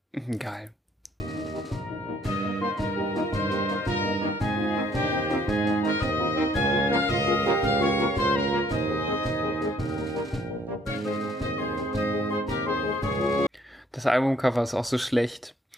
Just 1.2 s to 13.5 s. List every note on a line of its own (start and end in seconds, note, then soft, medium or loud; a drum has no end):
1.20 1.62 D#2 medium
1.20 1.94 A#3 medium
1.20 2.03 G4 medium
1.20 1.72 D#5 loud
1.20 2.07 D#5 medium
1.20 1.40 D#6 medium
1.34 1.41 G3 soft
1.34 1.41 A#3 medium
1.34 1.41 D#4 medium
1.52 1.59 D#3 medium
1.52 1.59 G3 soft
1.52 1.59 G3 medium
1.52 1.59 A#3 soft
1.52 1.59 D#4 medium
1.71 2.16 A#1 medium
1.71 2.21 A#4 medium
1.71 2.21 A#5 medium
1.71 concert bass drum medium
1.71 snare medium
1.88 1.95 G3 soft
1.88 1.95 A#3 soft
1.88 1.95 D#4 medium
2.06 2.13 D#3 medium
2.06 2.12 G3 medium
2.06 2.13 G3 medium
2.06 2.13 A#3 medium
2.06 2.13 D#4 medium
2.24 2.69 G2 medium
2.24 4.36 A#4 medium
2.24 2.58 D#5 loud
2.24 4.36 D#5 medium
2.24 2.58 D#6 loud
2.24 concert bass drum medium
2.24 snare medium
2.24 crash medium
2.43 2.49 G3 medium
2.43 2.49 A#3 medium
2.43 2.49 D#4 medium
2.60 2.67 D#3 medium
2.60 2.67 G3 medium
2.60 2.67 A#3 medium
2.60 2.67 D#4 medium
2.60 2.69 C5 loud
2.60 2.80 C6 loud
2.78 3.23 G2 medium
2.78 2.86 D#4 medium
2.78 3.29 A#4 loud
2.78 3.34 A#5 medium
2.78 concert bass drum medium
2.78 snare medium
2.96 3.02 G3 medium
2.96 3.03 A#3 medium
2.96 3.03 D#4 medium
2.96 3.13 G4 medium
3.14 3.20 D#3 medium
3.14 3.21 G3 medium
3.14 3.20 A#3 medium
3.14 3.21 A#3 medium
3.14 3.21 D#4 medium
3.14 3.34 F4 medium
3.14 snare medium
3.32 3.77 G2 medium
3.32 3.52 D#4 medium
3.32 3.83 C5 loud
3.32 3.86 C6 loud
3.32 concert bass drum medium
3.32 snare medium
3.50 3.57 G3 medium
3.50 3.57 A#3 medium
3.50 3.57 D#4 medium
3.50 3.67 G4 medium
3.50 snare medium
3.68 3.75 D#3 medium
3.68 3.74 G3 medium
3.68 3.74 A#3 medium
3.68 3.76 D#4 medium
3.68 3.74 D#4 medium
3.68 snare medium
3.86 4.31 G2 medium
3.86 4.05 F4 medium
3.86 4.36 A#4 loud
3.86 4.36 A#5 loud
3.86 concert bass drum medium
3.86 snare medium
4.03 4.10 G3 medium
4.03 4.10 A#3 medium
4.03 4.10 D#4 medium
4.03 4.21 D#4 medium
4.21 4.28 D#3 medium
4.21 4.29 G3 medium
4.21 4.28 A#3 medium
4.21 4.29 D4 medium
4.21 4.28 D#4 medium
4.40 4.85 G#2 medium
4.40 4.58 C4 medium
4.40 4.94 G#4 loud
4.40 6.52 C5 medium
4.40 6.52 D#5 medium
4.40 4.90 G#5 loud
4.40 concert bass drum medium
4.40 snare medium
4.40 crash soft
4.57 4.64 C4 medium
4.57 4.64 D#4 medium
4.57 4.78 F4 loud
4.75 4.82 D#3 medium
4.75 4.82 C4 medium
4.75 4.82 D#4 medium
4.75 4.93 D#4 medium
4.93 5.39 D#2 medium
4.93 5.10 D4 loud
4.93 5.44 G4 loud
4.93 5.44 G5 loud
4.93 concert bass drum medium
4.93 snare medium
5.11 5.18 C4 medium
5.11 5.20 C4 medium
5.11 5.18 D#4 medium
5.29 5.37 D#3 medium
5.29 5.36 C4 medium
5.29 5.36 D#4 medium
5.29 5.49 F4 medium
5.29 snare medium
5.48 5.92 G#2 loud
5.48 6.01 D#4 medium
5.48 5.83 G#4 loud
5.48 5.81 G#5 loud
5.48 concert bass drum medium
5.48 snare medium
5.65 5.71 C4 medium
5.65 5.71 D#4 medium
5.65 snare medium
5.82 5.90 D#3 medium
5.82 5.89 C4 medium
5.82 5.90 C4 medium
5.82 5.89 D#4 medium
5.82 6.01 A#4 loud
5.82 5.88 A#5 loud
5.82 snare medium
6.00 6.46 D#2 loud
6.00 6.10 C4 loud
6.00 6.55 D#5 loud
6.00 6.51 D#6 loud
6.00 concert bass drum medium
6.00 snare medium
6.19 6.26 C4 medium
6.19 6.26 D#4 medium
6.19 6.27 F4 medium
6.36 6.43 D#3 medium
6.36 6.43 C4 medium
6.36 6.43 C4 loud
6.36 6.43 D#4 medium
6.36 6.54 D#4 medium
6.54 7.00 C#2 loud
6.54 7.06 C#4 loud
6.54 8.54 A#4 loud
6.54 8.54 F5 loud
6.54 6.88 G#5 loud
6.54 6.88 G#6 loud
6.54 concert bass drum medium
6.54 snare medium
6.54 crash soft
6.72 6.79 A#3 medium
6.72 6.79 C#4 medium
6.72 6.79 F4 medium
6.89 6.97 F3 loud
6.89 6.96 A#3 medium
6.89 6.97 A#3 loud
6.89 6.96 C#4 medium
6.89 6.96 F4 medium
6.89 7.07 F5 loud
6.89 7.10 F6 loud
7.09 7.49 C#2 loud
7.09 7.18 F4 loud
7.09 7.59 D#5 loud
7.09 7.63 D#6 loud
7.09 concert bass drum medium
7.09 snare medium
7.26 7.33 A#3 medium
7.26 7.32 C#4 medium
7.26 7.32 F4 medium
7.26 7.35 G#4 loud
7.44 7.52 F3 loud
7.44 7.51 A#3 medium
7.44 7.52 A#3 loud
7.44 7.51 C#4 medium
7.44 7.51 F4 medium
7.44 8.18 G4 loud
7.44 snare medium
7.63 8.08 C#2 loud
7.63 7.80 F5 loud
7.63 7.69 F6 loud
7.63 concert bass drum medium
7.63 snare medium
7.80 7.87 A#3 medium
7.80 7.87 C#4 medium
7.80 7.87 F4 medium
7.80 8.14 C#5 loud
7.80 8.14 C#6 loud
7.80 snare medium
7.98 8.05 F3 medium
7.98 8.05 A#3 medium
7.98 8.05 C#4 medium
7.98 8.05 F4 medium
7.98 snare medium
8.16 8.62 C#2 loud
8.16 8.73 F4 loud
8.16 8.34 C5 loud
8.16 8.37 C6 loud
8.16 concert bass drum medium
8.16 snare medium
8.35 8.41 A#3 medium
8.35 8.41 C#4 medium
8.35 8.41 F4 medium
8.35 8.69 A#4 loud
8.35 8.70 A#5 loud
8.52 8.59 F3 medium
8.52 8.59 A#3 medium
8.52 8.59 C#4 medium
8.52 8.59 F4 medium
8.70 9.15 D#2 loud
8.70 10.60 D#4 medium
8.70 9.74 C5 medium
8.70 10.29 D#5 loud
8.70 9.75 G#5 medium
8.70 10.29 D#6 loud
8.70 concert bass drum medium
8.70 snare medium
8.70 crash soft
8.88 8.94 G#3 medium
8.88 8.95 C4 medium
8.88 8.94 G#4 medium
9.06 9.12 G#3 medium
9.06 9.14 G#3 medium
9.06 9.12 C4 medium
9.06 9.14 C4 medium
9.06 9.13 G#4 medium
9.24 9.69 D#2 medium
9.24 concert bass drum medium
9.24 snare medium
9.42 9.49 G#3 medium
9.42 9.49 C4 medium
9.42 9.49 G#4 medium
9.61 9.67 G#3 medium
9.61 9.68 G#3 medium
9.61 9.67 C4 medium
9.61 9.68 C4 medium
9.61 9.67 G#4 medium
9.61 snare medium
9.78 10.23 D#2 medium
9.78 10.68 A#4 medium
9.78 10.68 G5 medium
9.78 concert bass drum medium
9.78 snare medium
9.97 10.03 G3 medium
9.97 10.03 A#3 medium
9.97 10.03 A#4 medium
10.14 10.20 G3 medium
10.14 10.21 G3 medium
10.14 10.20 A#3 medium
10.14 10.21 A#3 medium
10.14 10.21 A#4 medium
10.33 10.78 A#1 medium
10.33 concert bass drum medium
10.33 snare medium
10.49 10.56 G3 medium
10.49 10.56 A#3 medium
10.49 10.56 A#4 medium
10.67 10.74 G3 medium
10.67 10.74 A#3 medium
10.67 10.74 A#4 medium
10.86 11.31 G#2 medium
10.86 12.98 G#3 medium
10.86 12.98 C4 medium
10.86 10.95 C#5 medium
10.86 10.95 F5 medium
10.86 10.92 F6 loud
10.86 concert bass drum medium
10.86 snare medium
10.86 crash medium
11.04 11.11 G#3 medium
11.04 11.11 C4 medium
11.04 11.11 G#4 medium
11.04 11.39 C5 medium
11.04 11.38 D#5 medium
11.04 11.38 D#6 medium
11.22 11.29 G#3 medium
11.22 11.29 C4 medium
11.22 11.28 G#4 medium
11.40 11.85 D#2 medium
11.40 11.49 C5 medium
11.40 11.58 D#5 loud
11.40 11.59 D#6 loud
11.40 concert bass drum medium
11.40 snare medium
11.58 11.65 G#3 medium
11.58 11.64 C4 medium
11.58 11.91 G#4 medium
11.58 11.65 G#4 medium
11.58 11.92 C5 medium
11.58 11.96 C6 medium
11.76 11.83 G#3 medium
11.76 11.83 C4 medium
11.76 11.82 G#4 medium
11.76 snare medium
11.94 12.39 G#2 medium
11.94 12.27 C5 medium
11.94 12.27 D#5 loud
11.94 12.29 D#6 medium
11.94 concert bass drum medium
11.94 snare medium
12.12 12.18 G#3 medium
12.12 12.18 C4 medium
12.12 12.18 G#4 medium
12.30 12.36 G#3 medium
12.30 12.36 C4 medium
12.30 12.36 G#4 medium
12.30 12.38 G#4 medium
12.30 12.39 C5 loud
12.30 12.47 C6 medium
12.47 12.93 D#2 medium
12.47 12.65 G4 medium
12.47 12.65 A#4 loud
12.47 12.53 A#5 medium
12.47 concert bass drum medium
12.47 snare medium
12.65 12.72 G#3 medium
12.65 12.72 C4 medium
12.65 12.72 G#4 medium
12.65 13.01 G#4 medium
12.65 12.99 C5 loud
12.65 12.99 C6 loud
12.83 12.89 G#3 medium
12.83 12.89 C4 medium
12.83 12.89 G#4 medium
13.02 13.47 C#2 loud
13.02 13.47 F3 medium
13.02 13.47 C#4 medium
13.02 13.47 G#4 loud
13.02 13.47 C#5 loud
13.02 13.47 C#6 loud
13.02 concert bass drum medium
13.02 snare medium
13.02 crash soft
13.19 13.26 G#3 medium
13.19 13.25 C#4 medium
13.19 13.25 F4 medium
13.37 13.44 G#3 medium
13.37 13.44 C#4 medium
13.37 13.44 F4 medium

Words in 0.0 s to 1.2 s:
Geil.